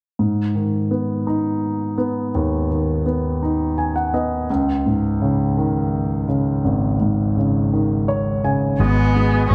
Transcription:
0.19 grand piano G#2
0.55 grand piano D#3
0.91 grand piano B3
1.27 grand piano D#4
1.98 grand piano B3
2.35 grand piano D#2
2.71 grand piano D#3
3.06 grand piano B3
3.43 grand piano D#4
3.78 grand piano G#5
3.96 grand piano F#5
4.14 grand piano B3 D#5
4.50 grand piano C#2
4.86 grand piano G#2
5.22 grand piano C#3
5.57 grand piano D#3
6.29 grand piano C#3
6.64 grand piano G#1
7.01 grand piano G#2
7.37 grand piano C#3
7.73 grand piano D#3
8.08 grand piano C#5
8.44 grand piano C#3 G#5
8.80 fingered electric bass G#1, grand piano G#3, tonewheel organ B3 F#4 G#4 D#5, cello B3
9.16 grand piano G#3
9.51 fingered electric bass G#1, cello C#4

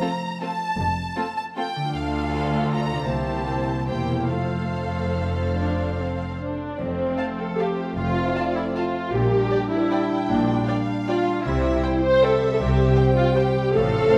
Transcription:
Already playing: harp F3 A3 F4 C5, violin section A#5
0.00 viola section A3 C4, violin section F4 A4
0.41 viola section A3 C4, violin section F4 A4 A5
0.78 double bass section F1, cello section F2
1.16 viola section A3 C4, violin section F4 A4
1.36 violin section A5
1.56 viola section A3 C4, violin section F4 A4 G5
1.76 harp D3
1.80 harp A3
1.85 harp F4
1.89 double bass section D2, viola section D4, violin section F4 A4, harp D5
1.94 cello section D2, viola section A3, violin section F5
2.72 violin section A#5
2.91 harp C3
2.96 harp A#3
3.00 harp G4
3.05 double bass section C2, viola section E4, violin section G4 C5, harp E5
3.09 cello section C2, viola section A#3, violin section A5
3.87 double bass section E1, cello section E2, viola section A#3 E4, violin section G4 C5 G5
4.11 harp F3
4.15 harp A3
4.19 harp F4
4.24 viola section A3 F4, violin section A4 C5, harp F5
4.29 double bass section F1, cello section F2, violin section F5
4.71 viola section A3
5.56 viola section D4
5.98 viola section C4
6.40 viola section D4
6.79 double bass section F1, cello section F2, harp F3, french horn section A3 C4, viola section C4, violin section A4
6.98 harp F4
7.17 harp A4, violin section F5 A5
7.39 viola section A4, harp F5
7.58 viola section G4, harp A4, violin section C5 F5 A5
7.79 harp F4
7.96 double bass section F1, cello section F2, harp F3, viola section F4, violin section F5
8.15 harp A3
8.35 harp A4, violin section D5 F5 A5
8.55 viola section E4, harp F5
8.73 viola section F4, harp A4, violin section C5 F5 A5
8.94 harp F4
9.12 double bass section A#1, cello section A#2, harp A#2, french horn section G3 D4, viola section G4, violin section A#4
9.31 harp G3
9.51 harp D5, violin section D5 G5
9.70 viola section E4, harp G4
9.90 harp D5, violin section D5 G5
10.10 harp G3
10.29 double bass section A#1, cello section A#2, harp A#2, viola section D4
10.49 harp A#3
10.67 violin section D5 F5 G5, harp D5
10.89 harp G4
11.08 viola section F4, violin section D5 G5, harp D5
11.27 harp G3
11.43 double bass section C2, cello section C3, harp C3, french horn section G3 C4, viola section E4, violin section E5
11.63 harp G3
11.83 violin section C5 G5, harp C5
12.03 harp G4, viola section C5
12.22 viola section A4, violin section C5 E5 G5, harp C5
12.41 harp G3
12.54 viola section A4
12.59 double bass section C2, cello section C3, harp C3, viola section G4
12.78 harp C4
12.96 violin section C5 G5, harp C5
13.16 viola section F4, harp G4
13.36 viola section G4, violin section C5 G5, harp C5
13.57 harp G3
13.73 double bass section A1, harp A2, cello section A2, french horn section F3 C4, viola section A4, violin section F5
13.93 harp A3
14.10 violin section C5 F5, harp C5

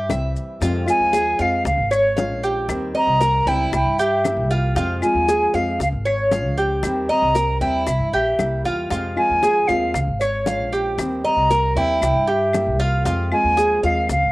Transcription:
Already playing: flute E5
0.09 upright bass C2, nylon-string guitar E3 G3 C4 E4, cuban tres E5, high bongo, low bongo, claves, maracas
0.36 maracas
0.60 upright bass F2, nylon-string guitar C3 F3 G#3 C4 F4, cuban tres F4, high bongo, maracas
0.86 nylon-string guitar F3 G#3 C4 F4, flute G#5, claves, maracas
1.00 upright bass D#2
1.13 cuban tres G#4, high bongo, maracas
1.39 upright bass F2, nylon-string guitar F3 G#3 C4 F4, cuban tres F5, flute F5, high bongo, maracas
1.65 upright bass C#2, flute F5, muted nylon-string guitar stroke, high bongo, maracas
1.77 upright bass G#1
1.91 cuban tres C#5, flute C#5, high bongo, claves, maracas
2.17 nylon-string guitar F3 G#3 C#4 F4, cuban tres F5, high bongo, low bongo, maracas
2.30 upright bass A#1
2.43 cuban tres G4, high bongo, maracas
2.68 upright bass D#2, nylon-string guitar D#3 G3 C4, high bongo, claves, maracas
2.94 nylon-string guitar G3 C4, cuban tres D#5, flute A#5
3.07 upright bass C2
3.21 cuban tres A#4, high bongo, maracas
3.46 upright bass C#2, nylon-string guitar G3 C4, cuban tres E4, flute G5, high bongo, maracas
3.72 upright bass C2, flute G5, muted nylon-string guitar stroke, high bongo, claves, maracas
3.85 upright bass G2
3.99 cuban tres G4, flute E5, high bongo, maracas
4.24 nylon-string guitar G3 A#3 E4 G4, high bongo, low bongo, claves, maracas
4.37 upright bass C2
4.51 cuban tres F4, high bongo, maracas
4.75 upright bass F2, nylon-string guitar C3 F3 G#3 C4 F4, cuban tres F4, high bongo, maracas
5.02 nylon-string guitar F3 G#3 C4 F4, flute G#5, claves, maracas
5.14 upright bass D#2
5.29 cuban tres G#4, high bongo, maracas
5.54 upright bass F2, nylon-string guitar F3 G#3 C4 F4, cuban tres F5, flute F5, high bongo, maracas
5.79 upright bass C#2, flute F5, muted nylon-string guitar stroke, high bongo, maracas
5.92 upright bass G#1
6.05 cuban tres C#5, flute C#5, high bongo, claves
6.31 nylon-string guitar F3 G#3 C#4 F4, cuban tres F5, high bongo, low bongo, maracas
6.44 upright bass C#2
6.58 cuban tres G4, high bongo, maracas
6.83 upright bass D#2, nylon-string guitar D#3 G3 C4, high bongo, claves, maracas
7.09 nylon-string guitar G3 C4, cuban tres D#5, flute A#5
7.22 upright bass C2
7.35 cuban tres A#4, high bongo, maracas
7.61 upright bass D#2, nylon-string guitar G3 C4, cuban tres E4, flute G5, high bongo, maracas
7.87 upright bass C2, flute E5, muted nylon-string guitar stroke, high bongo, claves, maracas
7.99 upright bass G2
8.13 upright bass A#1, cuban tres G4, flute E5, high bongo
8.39 upright bass C2, nylon-string guitar G3 A#3 E4 G4, high bongo, low bongo, claves, maracas
8.65 upright bass E2, cuban tres F4, high bongo, maracas
8.90 upright bass F2, nylon-string guitar C3 F3 G#3 C4 F4, cuban tres F4, high bongo, maracas
9.17 nylon-string guitar F3 G#3 C4 F4, flute G#5, claves
9.30 upright bass D#2
9.43 cuban tres G#4, high bongo, maracas
9.68 upright bass D#2, nylon-string guitar F3 G#3 C4 F4, flute F5, cuban tres F5, high bongo, maracas
9.94 upright bass C#2, flute F5, muted nylon-string guitar stroke, high bongo, maracas
10.07 upright bass G#1
10.19 flute C#5, cuban tres C#5, high bongo, claves, maracas
10.46 nylon-string guitar F3 G#3 C#4 F4, cuban tres F5, high bongo, low bongo, maracas
10.59 upright bass A#1
10.73 cuban tres G4, high bongo, maracas
10.98 upright bass D#2, nylon-string guitar D#3 G3 C4, high bongo, claves, maracas
11.24 nylon-string guitar G3 C4, cuban tres D#5, flute A#5
11.37 upright bass C2
11.51 cuban tres A#4, high bongo, maracas
11.75 upright bass D#2, nylon-string guitar G3 C4, cuban tres E4, flute G5, high bongo, maracas
12.01 upright bass C2, flute G5, muted nylon-string guitar stroke, high bongo, claves, maracas
12.14 upright bass G2
12.27 cuban tres G4, flute E5, high bongo
12.53 nylon-string guitar G3 A#3 E4 G4, high bongo, low bongo, claves, maracas
12.66 upright bass C2
12.80 cuban tres F4, high bongo, maracas
13.05 upright bass F2, nylon-string guitar C3 F3 G#3 C4 F4, cuban tres F4, high bongo, maracas
13.32 nylon-string guitar F3 G#3 C4 F4, flute G#5, claves
13.44 upright bass D#2
13.57 cuban tres G#4, high bongo, maracas
13.83 upright bass D#2, nylon-string guitar F3 G#3 C4 F4, cuban tres F5, flute F5, high bongo, maracas
14.09 upright bass C#2, flute F5, muted nylon-string guitar stroke, high bongo, maracas
14.22 upright bass G#1

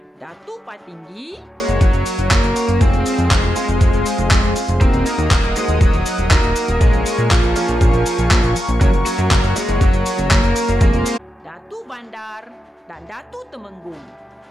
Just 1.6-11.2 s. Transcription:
Already playing: lead electric guitar G#3 G#4, grand piano A#3 C#4 F#4 C#5, analog synth pad A#4 C#5 F#5 C#6
1.68 analog synth bass F#1, closed hi-hat, cabasa
1.81 analog synth bass F#1, lead electric guitar F#3 F#4, kick, closed hi-hat, cabasa
1.93 analog synth bass F#1, closed hi-hat, cabasa
2.06 open hi-hat, cabasa
2.18 analog synth bass F#1, closed hi-hat, cabasa
2.31 analog synth bass F#1, grand piano A#3 C#4 F#4 A#4, lead electric guitar A#3 A#4, kick, clap, closed hi-hat, cabasa
2.43 analog synth bass F#1, closed hi-hat, cabasa
2.56 open hi-hat, cabasa
2.68 analog synth bass F#1, closed hi-hat, cabasa
2.81 analog synth bass F1, grand piano G#3 C4 F4 G#4, lead electric guitar C4 C5, analog synth pad G#4 C5 F5 C6, kick, closed hi-hat, cabasa
2.93 analog synth bass F1, closed hi-hat, cabasa
3.06 open hi-hat, cabasa
3.18 analog synth bass F2, closed hi-hat, cabasa
3.31 analog synth bass F1, lead electric guitar G#3 G#4, kick, clap, closed hi-hat, cabasa
3.43 analog synth bass F1, closed hi-hat, cabasa
3.56 grand piano G#3 C4 F4 G#4, open hi-hat, cabasa
3.68 analog synth bass F1, closed hi-hat, cabasa
3.81 analog synth bass F1, kick, closed hi-hat, cabasa
3.93 analog synth bass F1, closed hi-hat, cabasa
4.06 open hi-hat, cabasa
4.18 analog synth bass F1, closed hi-hat, cabasa
4.31 analog synth bass F1, kick, clap, closed hi-hat, cabasa
4.43 analog synth bass F1, closed hi-hat, cabasa
4.56 grand piano G#3 C4 F4 G#4, open hi-hat, cabasa
4.68 analog synth bass F1, closed hi-hat, cabasa
4.81 analog synth bass D#1, grand piano A#3 D#4 F#4 A#4, lead electric guitar C4 C5, analog synth pad A#4 D#5 F#5 D#6, kick, closed hi-hat, cabasa
4.93 analog synth bass D#1, closed hi-hat, cabasa
5.06 lead electric guitar A#3 A#4, open hi-hat, cabasa
5.18 analog synth bass D#2, closed hi-hat, cabasa
5.31 analog synth bass D#1, kick, clap, closed hi-hat, cabasa
5.43 analog synth bass D#1, closed hi-hat, cabasa
5.56 lead electric guitar G#3 G#4, grand piano A#3 D#4 F#4 C5, open hi-hat, cabasa
5.68 analog synth bass D#1, closed hi-hat, cabasa
5.81 analog synth bass D#1, lead electric guitar F#3 F#4, kick, closed hi-hat, cabasa
5.93 analog synth bass D#1, closed hi-hat, cabasa
6.06 open hi-hat, cabasa
6.18 analog synth bass D#1, closed hi-hat, cabasa
6.31 analog synth bass D#1, grand piano A#3 D#4 F#4 A#4, lead electric guitar A#3 A#4, kick, clap, closed hi-hat, cabasa
6.43 analog synth bass D#1, closed hi-hat, cabasa
6.56 open hi-hat, cabasa
6.68 analog synth bass D#1, closed hi-hat, cabasa
6.81 analog synth bass A#1, lead electric guitar G#3 G#4, grand piano A#3 C#4 F4 G#4, analog synth pad F5 G#5 C#6, kick, closed hi-hat, cabasa
6.93 analog synth bass A#1, closed hi-hat, cabasa
7.06 open hi-hat, cabasa
7.18 analog synth bass A#2, closed hi-hat, cabasa
7.31 analog synth bass A#1, lead electric guitar F3 F4, kick, clap, closed hi-hat, cabasa
7.43 analog synth bass A#1, closed hi-hat, cabasa
7.56 grand piano A#3 C#4 F4 G#4, open hi-hat, cabasa
7.68 analog synth bass A#1, closed hi-hat, cabasa
7.81 analog synth bass A#1, kick, closed hi-hat, cabasa
7.93 analog synth bass A#1, closed hi-hat, cabasa
8.06 open hi-hat, cabasa
8.18 analog synth bass A#1, closed hi-hat, cabasa
8.31 analog synth bass A#1, kick, clap, closed hi-hat, cabasa
8.43 analog synth bass A#1, closed hi-hat, cabasa
8.56 open hi-hat, cabasa
8.69 analog synth bass A#1, closed hi-hat, cabasa
8.81 analog synth bass F#1, lead electric guitar F#3 F#4, grand piano A#3 C#4 F#4 A#4, analog synth pad C#5 F#5, kick, closed hi-hat, cabasa
8.93 analog synth bass F#1, closed hi-hat, cabasa
9.06 lead electric guitar F#3 F#4, open hi-hat, cabasa
9.18 analog synth bass F#2, closed hi-hat, cabasa
9.31 analog synth bass F#1, kick, clap, closed hi-hat, cabasa
9.43 analog synth bass F#1, closed hi-hat, cabasa
9.56 lead electric guitar G#3 G#4, grand piano A#3 C#4 F#4 C#5, open hi-hat, cabasa
9.69 analog synth bass F#1, closed hi-hat, cabasa
9.81 analog synth bass F#1, lead electric guitar F#3 F#4, kick, closed hi-hat, cabasa
9.93 analog synth bass F#1, closed hi-hat, cabasa
10.06 open hi-hat, cabasa
10.18 analog synth bass F#1, closed hi-hat, cabasa
10.31 analog synth bass F#1, grand piano A#3 C#4 F#4 A#4, lead electric guitar A#3 A#4, kick, clap, closed hi-hat, cabasa
10.43 analog synth bass F#1, closed hi-hat, cabasa
10.56 open hi-hat, cabasa
10.68 analog synth bass F#1, closed hi-hat, cabasa
10.81 analog synth bass F1, grand piano G#3 C4 F4 G#4, lead electric guitar A#3 A#4, analog synth pad G#4 C5 F5 C6, kick, closed hi-hat, cabasa
10.93 analog synth bass F1, closed hi-hat, cabasa
11.06 open hi-hat, cabasa

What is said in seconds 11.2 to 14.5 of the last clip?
Datu Bandar dan Datu Temenggung.